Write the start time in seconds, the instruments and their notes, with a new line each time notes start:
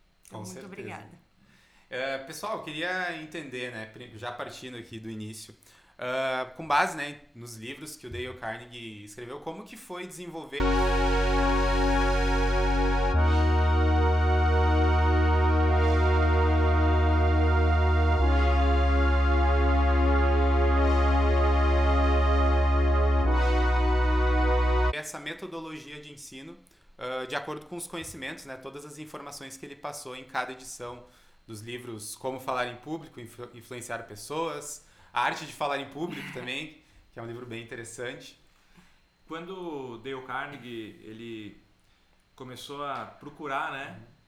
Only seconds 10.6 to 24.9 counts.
Already playing: analog synth bass F#1, analog synth pad C#4 F#4 A#4
10.61 analog synth pad G#5
13.14 analog synth bass D#2, analog synth pad D#4 F#4 A#4 F#5
15.67 analog synth pad F5
18.19 analog synth bass C#2, analog synth pad C#4 F4 G#4
20.71 analog synth pad D#5
23.24 analog synth bass B1, analog synth pad D#4 F#4 B4 F#5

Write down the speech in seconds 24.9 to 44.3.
essa metodologia de ensino ah, de acordo com os conhecimentos, né, todas as informações que ele passou em cada edição dos livros Como Falar em Público, Influ- Influenciar Pessoas, A Arte de Falar em Público também, que é um livro bem interessante. Quando o Dale Carnegie ele começou a procurar, né,